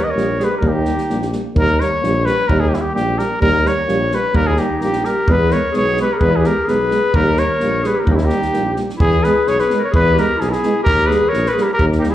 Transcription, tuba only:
0.16 A#1
0.61 D#2
1.10 A#1
1.55 D#2
2.03 A#1
2.49 D#2
2.96 A#1
3.42 D#2
3.88 A#1
4.35 D#2
4.81 A#1
5.29 E2
5.76 B1
6.22 E2
6.68 B1
7.15 D#2
7.62 A#1
8.08 D#2
8.55 A#1
9.01 E2
9.48 B1
9.93 E2
10.42 B1
10.88 D#2
11.33 A#1
11.80 D#2

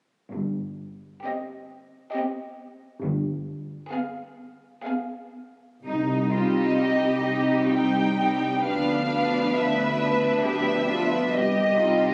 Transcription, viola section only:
1.26 C4
2.16 C4
3.92 B3
4.86 B3
6.34 G3 C4
7.27 G3 C4
8.19 G3 C4
8.65 F3 B3
9.10 F3 B3
9.99 F3 B3
10.89 F3 B3
11.79 G3 C4

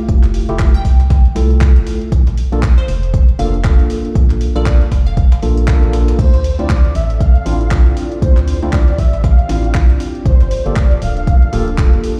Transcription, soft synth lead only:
6.19 C5
6.59 D5
6.95 E5
7.20 F5
8.22 C5
8.63 D5
8.98 E5
9.24 F5
10.26 C5
10.66 D5
11.02 F5
11.17 F5

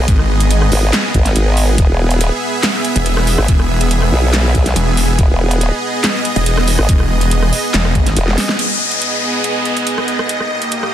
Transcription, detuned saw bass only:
0.08 G#1
2.96 E1
3.48 E1
4.76 E1
6.36 E1
6.89 E1
7.74 E1
7.95 G#1

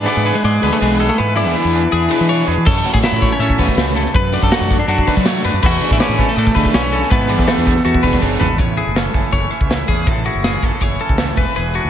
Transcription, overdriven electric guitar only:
0.08 E3 B3 D4 G#4
0.62 E3 B3 D4 G#4
0.81 E3 B3 D4 G#4
1.36 E3 B3 D4 G#4
1.56 E3 B3 D4 G#4
2.10 E3 B3 D4 G#4
2.29 E3 B3 D4 G#4
2.85 F#3 A3 C#4 F#4
3.04 F#3 A3 C#4 F#4
3.58 F#3 A3 C#4 F#4
3.77 F#3 A3 C#4 F#4
4.33 F#3 A3 D4 F#4
4.52 F#3 A3 D4 F#4
5.07 F#3 A3 D4 F#4
5.26 F#3 A3 D4 F#4
5.81 E3 B3 D4 G#4
6.00 E3 B3 D4 G#4
6.56 E3 B3 D4 G#4
6.74 E3 B3 D4 G#4
7.29 E3 B3 D4 G#4
7.48 E3 B3 D4 G#4
8.03 E3 B3 D4 G#4
8.21 E3 B3 D4 G#4

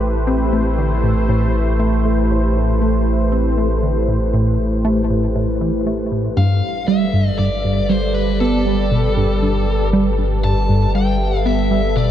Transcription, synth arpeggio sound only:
0.27 C4
0.53 A3
0.78 D3
1.03 A2
1.29 A2
1.80 A3
2.05 A2
2.31 A2
2.56 A2
2.81 A3
3.32 C4
3.58 A3
3.83 D3
4.08 A2
4.34 A2
4.85 A3
5.10 A2
5.36 A2
5.61 E3
5.87 A3
6.12 A2
6.37 G2
6.88 G3
7.14 G2
7.39 G2
7.64 G2
7.90 G3
8.41 B3
8.66 G3
8.92 B2
9.17 G2
9.43 G2
9.93 G3
10.19 G2
10.44 G2
10.69 G2
10.95 G3
11.46 B3
11.71 G3
11.96 B2

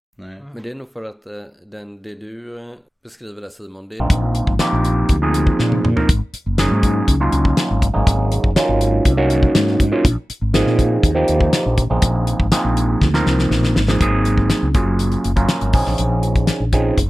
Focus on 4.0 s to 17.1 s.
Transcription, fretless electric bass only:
4.10 A#1
4.47 G#1
4.72 A#1
5.09 D2
5.59 A#2
5.84 A#2
6.09 G#1
6.33 muted fretless electric bass stroke
6.46 F#1
6.71 G#2
7.08 C#2
7.32 C#2
7.70 G#1
7.96 G#1
8.07 G#1
8.44 F#1
8.69 G#1
9.05 C2
9.55 G#2
9.80 G#2
10.05 A#1
10.29 muted fretless electric bass stroke
10.41 G#1
10.66 A#2
11.03 D#2
11.29 D#2
11.66 A#1
11.90 A#1
12.02 A#1
12.39 G#1
12.64 A#1
13.02 D2
13.26 C2
13.50 A#1
13.75 G#1
14.01 G#1
14.62 C#2
14.75 F#1
15.25 F#1
15.61 G#1
15.73 A#1
15.87 A#1
15.99 A#1
16.60 A#1
16.97 F#1

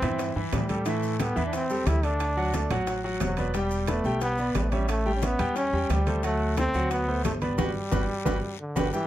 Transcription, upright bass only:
0.02 G2
0.36 G2
0.53 A2
1.36 E2
1.86 D2
2.70 A1
3.21 E1
4.04 B1
4.55 A1
5.39 E2
5.73 E2
5.90 D2
6.74 D2
7.25 G1
7.58 G1
7.92 G1
8.26 G1
8.76 G1

